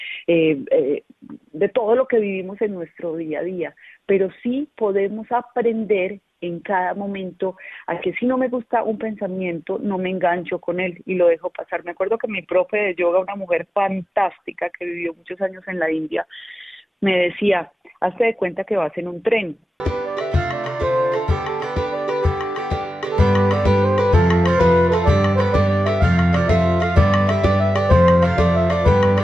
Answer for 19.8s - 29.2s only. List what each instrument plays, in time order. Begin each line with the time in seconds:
19.85 bouzouki G2 D3 B3 G4, accordion B4, bodhran
20.06 accordion D5
20.17 bouzouki D3 B3 G4, accordion E5, bodhran
20.32 bouzouki C3 D3 A3 F4, accordion F5, bodhran
20.51 accordion D5, bodhran
20.64 bouzouki C3 D3 A3 F4, accordion D5, bodhran
20.80 bouzouki C3 D3 A3 F4, accordion C5, bodhran
21.12 bouzouki D3 A3 F4, accordion A4, bodhran
21.28 bouzouki G2 D3 B3 G4, accordion G4, bodhran
21.46 accordion A4, bodhran
21.60 bouzouki G2 D3 B3 G4, accordion B4, bodhran
21.76 bouzouki G2 D3 B3 G4, accordion B4, bodhran
21.93 accordion D5
22.08 bouzouki D3 B3 G4, accordion B4, bodhran
22.22 bouzouki G2 D3 B3 G4, accordion G4, bodhran
22.41 bodhran
22.55 bouzouki G2 D3 B3 G4, bodhran
22.70 bouzouki G2 D3 B3 G4, bodhran
23.03 bouzouki D3 B3 G4, bodhran
23.11 accordion A4
23.18 bouzouki G2 D3 B3 G4, cello G2, accordion B4, bodhran
23.35 bodhran
23.51 bouzouki G2 D3 B3 G4, accordion D5, bodhran
23.65 cello G2, bouzouki G2 D3 B3 G4, accordion B4, bodhran
23.83 accordion C5
23.98 bouzouki D3 B3 G4, accordion B4, bodhran
24.12 cello F2, bouzouki C3 F3 A3 F4, accordion A4, bodhran
24.30 accordion A4, bodhran
24.45 bouzouki C3 F3 A3 F4, accordion C5, bodhran
24.58 cello F2, bouzouki C3 F3 A3 F4, accordion B4, bodhran
24.88 bouzouki F4, accordion A4 B4
24.93 bouzouki F3 A3, bodhran
25.05 bouzouki G2 D3 B3, cello G2, accordion D5, bodhran
25.09 bouzouki G4
25.24 bodhran
25.36 bouzouki G2 D3 B3, accordion B4 C5
25.40 bouzouki G4, bodhran
25.53 cello G2, bouzouki G2 D3 B3 G4, accordion D5, bodhran
25.69 accordion D5
25.86 bouzouki D3 B3 G4, accordion E5, bodhran
26.00 cello F2, bouzouki C3 F3 A3, accordion F5, bodhran
26.04 bouzouki F4
26.18 accordion F5, bodhran
26.33 bouzouki C3 F3 A3 F4, accordion D5, bodhran
26.48 cello F2, bouzouki C3 F3 A3 F4, accordion E5, bodhran
26.80 bouzouki F3 A3 F4, accordion F5, bodhran
26.96 bouzouki G2 D3 B3 G4, cello G2, accordion D5, bodhran
27.14 bodhran
27.27 bouzouki G2 D3 B3 G4, accordion E5, bodhran
27.43 cello G2, bouzouki G2 D3 B3 G4, accordion D5, bodhran
27.60 accordion E5
27.75 bouzouki D3 B3 G4, accordion D5, bodhran
27.89 cello F2, bouzouki C3 F3 A3 F4, accordion C5, bodhran
28.08 bodhran
28.22 bouzouki C3 F3 A3 F4, accordion F5, bodhran
28.38 cello F2, bouzouki C3 F3 A3 F4, accordion D5, bodhran
28.55 accordion E5
28.70 bouzouki F3 A3 F4, accordion D5, bodhran
28.85 bouzouki G2 D3 B3 G4, cello G2, accordion B4, bodhran
29.03 bodhran
29.16 bouzouki G2 D3 B3, accordion D5, bodhran